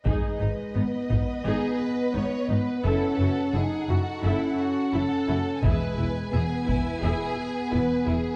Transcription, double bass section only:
X:1
M:4/4
L:1/8
Q:1/4=86
K:G#phr
V:1 name="Double bass section" clef=bass
G,,, G,,, G,,, G,,, G,,, z G,,, G,,, | F,,, F,,, F,,, F,,, F,,, z F,,, F,,, | E,,, E,,, E,,, E,,, E,,, z E,,, E,,, |]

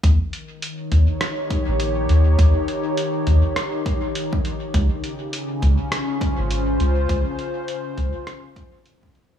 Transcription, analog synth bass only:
X:1
M:4/4
L:1/16
Q:"Swing 16ths" 1/4=102
K:Ebmix
V:1 name="Analog synth bass" clef=bass
E,, z4 z E,, z4 B,,,3 E,,2 | E,, z4 z E,, z8 z | D,, z4 z D,, z4 A,,,3 D,,2 | D,, z4 z D,, z8 z |]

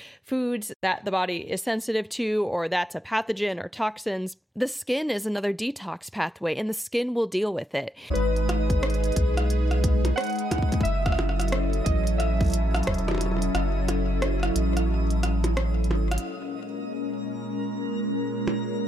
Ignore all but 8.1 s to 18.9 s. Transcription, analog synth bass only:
X:1
M:4/4
L:1/8
Q:"Swing 16ths" 1/4=89
K:Gblyd
V:1 name="Analog synth bass" clef=bass
A,,,3 _C,,3 z2 | G,,,3 =A,,,3 _F,,,2 | G,,,3 =A,,,4 _A,,, | z8 |]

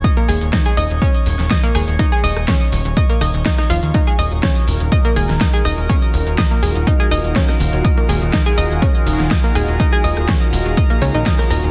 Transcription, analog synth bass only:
X:1
M:4/4
L:1/16
Q:1/4=123
K:Ebm
V:1 name="Analog synth bass" clef=bass
z2 E,,, E,,, z2 E,,, E,,, z2 E,,, E,,, z2 E,,, E,,, | z2 E,,, E,,, z2 E,,, E,,, z2 E,,, E,,, z2 E,,, E,, | z2 E,,, E,,, z2 E,,, E,,, z2 E,,, E,,, z2 E,,, E,,, | z2 E,,, E,,, z2 E,,, E,,, z2 E,,, E,,, z2 E,,, E,,, |
z2 E,,, E,,, z2 E,,, E,,, z2 E,,, E,,, z2 E,,, E,,, | z2 E,,, E,,, z2 E,,, E,,, z2 D,, B,,, z2 E,,, E,,, |]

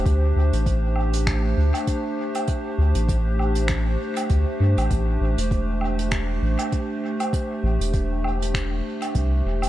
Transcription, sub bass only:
X:1
M:4/4
L:1/16
Q:"Swing 16ths" 1/4=99
K:Am
V:1 name="Sub bass" clef=bass
D,,2 D,, A,,,6- A,,, D,, z4 z | z2 D,, A,,,6- A,,, z2 D,, z G,, A,,, | A,,,2 A,,, E,,,6- E,,, A,,, z4 z | z2 A,,, E,,,6- E,,, z2 C,,2 E,,,2 |]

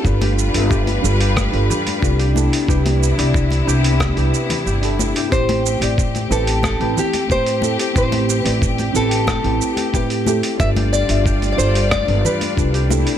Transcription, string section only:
X:1
M:4/4
L:1/8
Q:1/4=91
K:Gmix
V:1 name="String section"
[G,DFB]6- [G,DFB] [C,B,E]- | [C,B,E]8 | [A,CG]8- | [A,CG]8 |
[G,DFd]6- [G,DFd] [B,,C,E] |]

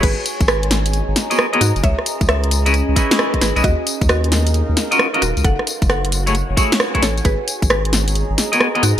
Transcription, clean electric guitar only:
X:1
M:4/4
L:1/16
Q:"Swing 16ths" 1/4=133
K:G#m
V:1 name="Clean electric guitar"
z8 z3 [B,FGAd] z [B,FGAd] z2 | z6 z [CEGBd] z2 [CEGBd]4- [CEGBd] [CEGBd] | z8 z3 [C^EFAd] z [CEFAd] z2 | z6 z [=A,EFGc] z2 [A,EFGc] z2 [A,EFGc] z2 |
z8 z3 [B,FGAd] z [B,FGAd] z2 |]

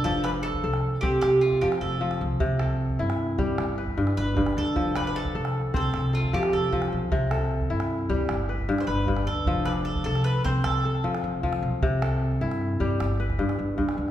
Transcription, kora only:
X:1
M:12/8
L:1/8
Q:3/8=102
K:Flyd
V:1 name="Kora"
z d3 z c3 z4 | z A3 z G2 B3 z2 | z d3 z c2 A3 z2 | z A3 z G2 B3 z2 |
z d3 z c2 A3 z2 | z A3 z G2 B3 z2 |]
V:2 name="Kora" clef=bass
F,2 z A2 C2 z F,2 F,2 | C,2 z E2 G, z2 G,,2 G,,2 | F,2 z A2 C2 z F,2 F,2 | C,2 z E2 G, z2 G,,2 G,,2 |
F,2 z A2 C2 z F,2 F,2 | C,2 z E2 G, z2 G,,2 G,,2 |]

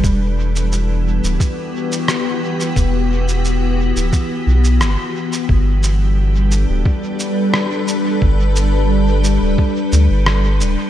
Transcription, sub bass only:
X:1
M:4/4
L:1/16
Q:1/4=88
K:G
V:1 name="Sub bass" clef=bass
E,,,6- E,,, D,,, z8 | E,,,6- E,,, D,,, z2 B,,,2 G,,, z3 | G,,,6- G,,, D,,, z8 | G,,,6- G,,, D,,, z2 D,, G,,,3 D,,, z |]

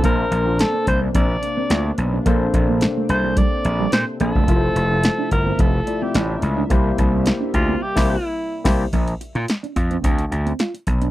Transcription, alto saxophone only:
X:1
M:4/4
L:1/16
Q:1/4=108
K:Bblyd
V:1 name="Alto saxophone"
B4 A2 c2 d6 z2 | z6 c2 d4 c2 A2- | A6 B2 A3 G3 z2 | z6 F2 G2 E4 z2 |
z16 |]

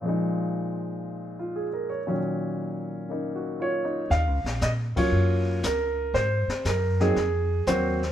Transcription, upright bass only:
X:1
M:4/4
L:1/8
Q:"Swing" 1/4=118
K:Ebm
V:1 name="Upright bass" clef=bass
z8 | z8 | (3E,, D,, B,,, B,, z G,,2 D,,2 | A,, z G,,2 F,,2 E,,2 |]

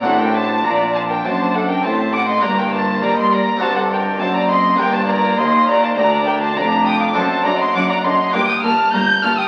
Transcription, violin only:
X:1
M:4/4
L:1/16
Q:1/4=102
K:Gm
V:1 name="Violin"
^f g a2 b2 a g a2 f g a2 d' c' | b g a2 b c' b2 a ^f g2 a b c'2 | g a b2 c'2 b a b2 g a b2 e' d' | a2 b c' d' b c'2 d' e' f'2 g'2 f' e' |]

